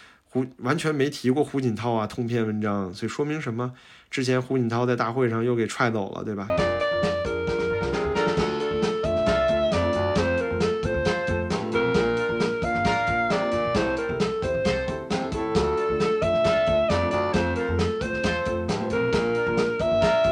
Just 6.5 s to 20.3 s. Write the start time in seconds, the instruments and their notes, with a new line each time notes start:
6.58 upright bass F1, baritone saxophone A#2, upright piano D4 F4 A#4, alto saxophone D5, kick, snare, closed hi-hat
6.80 alto saxophone D5, closed hi-hat
6.91 upright bass F1, upright piano D4 F4 A#4
7.02 upright bass F2, snare, closed hi-hat
7.25 upright bass F2, upright piano D4 F4 G#4, alto saxophone A#4, kick, closed hi-hat
7.47 upright piano D4 F4 A#4, kick, snare
7.58 upright bass F2, snare
7.69 upright bass G2, horn section D4 F4 A#4
7.81 upright bass C2, upright piano D4 F4 A#4, snare
7.92 baritone saxophone C3, horn section D4 F4 A#4, alto saxophone G#4, snare
8.04 upright bass D2
8.14 upright bass E2, baritone saxophone A#2, upright piano D4 F4 A#4, horn section D4 F4 A#4, alto saxophone A4, snare
8.26 upright bass D#2, snare
8.37 baritone saxophone D2, upright bass D2, upright piano A3 D4 F4 A4, kick, snare, crash
8.59 horn section D4 F4 A4, alto saxophone A4, closed hi-hat
8.70 upright bass D2, upright piano A3 D4 F4 A4
8.82 snare, closed hi-hat
9.04 upright bass F2, upright piano A3 D4 F4 A4, alto saxophone E5, kick, closed hi-hat
9.16 upright bass A#1, snare
9.26 upright bass C2, horn section D4 F4 A4, kick, snare, closed hi-hat
9.48 upright bass D2, upright piano A3 D4 F4 A4, kick, closed hi-hat
9.71 baritone saxophone F2, upright bass F2, alto saxophone D5, snare, closed hi-hat
9.82 upright piano A3 D4 F4 A4
9.93 baritone saxophone D2, upright bass F#2, closed hi-hat
10.15 baritone saxophone F2, upright bass F2, upright piano A3 C4 F4 A4, alto saxophone C5, kick, snare, closed hi-hat
10.37 horn section F4 A4 C5, alto saxophone A#4, closed hi-hat
10.50 upright bass F2, upright piano A3 C4 F4 A4
10.60 alto saxophone A4, snare, closed hi-hat
10.83 upright bass A2, upright piano A3 C4 F4 A4, alto saxophone C5, kick, closed hi-hat
10.94 upright bass D2
11.05 upright bass E2, horn section F4 A4 C5, kick, snare, closed hi-hat
11.27 upright bass F2, upright piano A3 C4 F4 A4, kick, closed hi-hat
11.50 baritone saxophone G2, upright bass A2, snare, closed hi-hat
11.61 upright piano A3 C4 F4 A4
11.72 upright bass B1, baritone saxophone F2, alto saxophone A#4, closed hi-hat
11.94 upright bass A#1, baritone saxophone A#2, upright piano A#3 D4 F4 A#4, kick, snare, closed hi-hat
12.17 horn section D4 F4 A#4, closed hi-hat
12.28 upright bass A#1, upright piano A#3 D4 F4 A#4
12.40 snare, closed hi-hat
12.62 upright bass D2, upright piano A#3 D4 F4 A#4, alto saxophone F5, kick, closed hi-hat
12.74 upright bass G1, snare
12.84 upright bass A1, horn section D4 F4 A#4, kick, snare, closed hi-hat
13.07 upright bass A#1, upright piano A#3 D4 F4 A#4, kick, closed hi-hat
13.30 baritone saxophone C3, alto saxophone D5, snare, closed hi-hat
13.41 upright piano A#3 D4 F4 A#4
13.51 upright bass D2, baritone saxophone A#2, closed hi-hat
13.64 upright bass A#1
13.74 upright bass C2, baritone saxophone A2, upright piano C4 E4 G4 A4, alto saxophone C5, kick, snare, closed hi-hat
13.97 horn section G4 A4 C5, alto saxophone A#4, closed hi-hat
14.09 upright bass C2, upright piano C4 E4 G4 A4
14.20 alto saxophone A4, snare, closed hi-hat
14.42 upright bass E2, upright piano C4 E4 G4 C5, alto saxophone C5, kick, closed hi-hat
14.54 upright bass A1
14.64 upright bass C2, horn section G4 A4 C5, kick, snare, closed hi-hat
14.87 upright bass D2, upright piano C4 E4 G4 A4, kick, closed hi-hat
15.10 upright bass E2, baritone saxophone C3, snare, closed hi-hat
15.21 upright piano C4 E4 G4 A4
15.32 upright bass D#2, baritone saxophone A2, alto saxophone A4, kick, closed hi-hat
15.55 upright bass D2, baritone saxophone D2, upright piano A3 D4 F4 A4, kick, snare, closed hi-hat
15.76 horn section D4 F4 A4, closed hi-hat
15.89 upright bass D2, upright piano A3 D4 F4 A4
16.00 snare, closed hi-hat
16.22 upright bass F2, upright piano A3 D4 F4 A4, alto saxophone E5, kick, closed hi-hat
16.34 upright bass A#1, snare
16.44 upright bass C2, horn section D4 F4 A4, kick, snare, closed hi-hat
16.66 upright bass D2, upright piano A3 D4 F4 A4, kick, closed hi-hat
16.89 upright bass F2, baritone saxophone F2, alto saxophone D5, snare, closed hi-hat
17.01 upright piano A3 D4 F4 A4
17.11 baritone saxophone D2, upright bass F#2, alto saxophone D5, closed hi-hat
17.33 upright bass F2, baritone saxophone F2, upright piano A3 C4 F4 A4, alto saxophone C5, kick, snare, closed hi-hat
17.55 horn section F4 A4 C5, alto saxophone A#4, closed hi-hat
17.68 upright bass F2, upright piano A3 C4 F4 A4
17.79 alto saxophone A4, snare, closed hi-hat
18.01 upright bass A2, upright piano A3 C4 F4 C5, alto saxophone C5, kick, closed hi-hat
18.12 upright bass D2, snare
18.23 upright bass E2, horn section F4 A4 C5, kick, snare, closed hi-hat
18.45 upright bass F2, upright piano A3 C4 F4 A4, kick, closed hi-hat
18.68 baritone saxophone G2, upright bass A2, snare, closed hi-hat
18.80 upright piano A3 C4 F4 C5
18.90 upright bass B1, baritone saxophone F2, alto saxophone A#4, closed hi-hat
19.13 upright bass A#1, baritone saxophone A#2, upright piano A#3 D4 F4 A#4, kick, snare, closed hi-hat
19.35 horn section D4 F4 A#4, closed hi-hat
19.47 upright bass A#1, upright piano A#3 D4 F4 A#4
19.57 snare, closed hi-hat
19.80 upright bass D2, upright piano A#3 D4 F4 A#4, alto saxophone E5, kick, closed hi-hat
19.91 upright bass G1
20.00 upright bass A1, horn section D4 F4 A#4, kick, snare, closed hi-hat
20.24 upright bass A#1, upright piano A#3 D4 F4 G4, kick, closed hi-hat